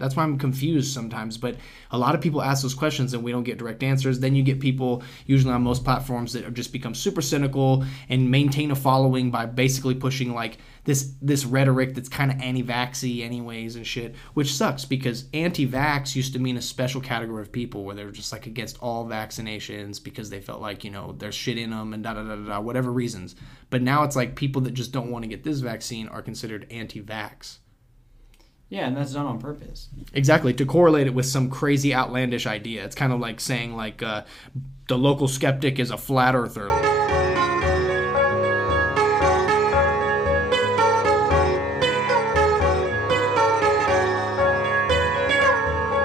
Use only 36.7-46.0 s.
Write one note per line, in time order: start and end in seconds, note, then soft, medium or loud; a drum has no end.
36.70 37.73 C#2 medium
36.70 38.29 G#2 medium
36.70 37.14 C#3 medium
36.70 36.83 A4 medium
36.83 37.08 G#4 medium
37.08 37.35 F#4 medium
37.08 tabla na medium
37.08 tabla ge medium
37.14 38.88 C#3 medium
37.36 37.61 F4 medium
37.36 tabla te medium
37.61 38.38 F#4 medium
37.61 tabla tin medium
37.61 tabla ge medium
37.73 40.04 C#2 medium
37.89 38.14 C#5 soft
38.15 38.41 C#5 soft
38.15 tabla na medium
38.15 tabla ge medium
38.30 40.61 G#2 medium
38.43 38.68 C#5 soft
38.68 38.94 C#5 soft
38.68 tabla tin medium
38.68 tabla ge medium
38.88 39.46 C#3 medium
38.96 39.21 G#4 loud
39.20 39.47 F#4 loud
39.20 tabla na medium
39.20 tabla ge medium
39.46 41.19 C#3 medium
39.46 40.22 G#4 medium
39.73 39.99 C#5 soft
39.73 tabla na medium
39.73 tabla ge medium
39.99 40.25 C#5 soft
39.99 tabla te medium
40.05 42.35 C#2 medium
40.25 40.50 C#5 soft
40.25 tabla tin medium
40.25 tabla ge medium
40.52 40.79 B4 medium
40.52 tabla ke medium
40.62 42.91 G#2 medium
40.78 41.04 A4 loud
40.78 tabla na medium
41.04 41.29 G#4 medium
41.04 tabla tin medium
41.04 tabla ge medium
41.19 41.76 C#3 medium
41.30 41.55 F#4 medium
41.30 tabla na loud
41.30 tabla ge loud
41.76 43.47 C#3 medium
41.82 42.09 B4 loud
41.82 tabla ke medium
42.08 42.35 A4 medium
42.08 tabla na medium
42.34 45.57 C#2 medium
42.34 42.61 G#4 loud
42.34 tabla tin medium
42.34 tabla ge medium
42.60 42.85 F#4 medium
42.60 tabla na loud
42.60 tabla ge medium
42.85 43.09 C#5 soft
42.91 43.87 G#2 medium
43.10 43.37 B4 medium
43.10 tabla ke medium
43.36 43.60 A4 medium
43.36 tabla na medium
43.47 44.44 C#3 medium
43.62 43.79 G#4 medium
43.62 tabla tin medium
43.62 tabla ge medium
43.80 43.87 G#4 medium
43.87 46.05 G#2 soft
43.87 44.61 F#4 medium
43.87 44.11 C#5 soft
43.87 tabla tin loud
43.87 tabla ge medium
44.38 44.63 C#5 soft
44.38 tabla na medium
44.38 tabla ge medium
44.44 45.01 C#3 medium
44.64 44.88 C#5 soft
44.89 45.29 B4 medium
44.89 tabla tin medium
44.89 tabla ge medium
45.01 46.05 C#3 medium
45.15 45.28 C#5 soft
45.15 tabla na medium
45.27 45.42 C#5 medium
45.27 tabla ke medium
45.40 46.05 A4 medium
45.40 tabla na medium
45.40 tabla ge medium
45.58 46.05 C#2 medium
45.66 45.90 C#5 soft
45.66 tabla ge medium
45.91 46.05 C#5 soft
45.91 tabla na medium
45.91 tabla ge medium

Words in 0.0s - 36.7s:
that's why I'm confused sometimes. But a lot of people ask those questions and we don't get direct answers. Then you get people, usually on most platforms, that are just become super cynical and maintain a following by basically pushing like this this rhetoric that's kind of anti-vaxy anyways and shit, which sucks because anti-vax used to mean a special category of people where they were just like against all vaccinations because they felt like you know there's shit in them and da da da da da whatever reasons. But now it's like people that just don't want to get this vaccine are considered anti-vax. yeah, and that's done on purpose. Exactly to correlate it with some crazy outlandish idea. It's kind of like saying like uh, the local skeptic is a flat earther.